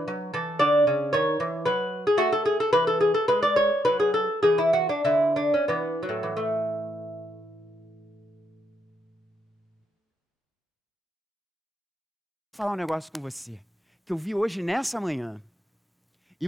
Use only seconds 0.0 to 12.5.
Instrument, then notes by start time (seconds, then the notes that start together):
lute
Already playing: B4
0.08 F#3
0.34 E3 A4
0.59 D3 D5
0.87 C#3
1.13 D#3 C#5
1.40 E3
1.65 F#3 B4
2.07 G#4
2.17 A3 F#4
2.32 A4
2.45 G#4
2.60 A4
2.73 E3 B4
2.87 A4
3.01 G#4
3.14 A4
3.28 G#3 B4
3.43 D5
3.56 C#5
3.85 F#3 B4
4.00 G#4
4.14 A4
4.43 E3 G#4
4.58 E4
4.73 F#4
4.89 D4
5.05 D3 E4
5.36 D4
5.54 C#4
5.68 E3 B3
6.03 F#3
6.09 A2
6.23 E3
6.37 A3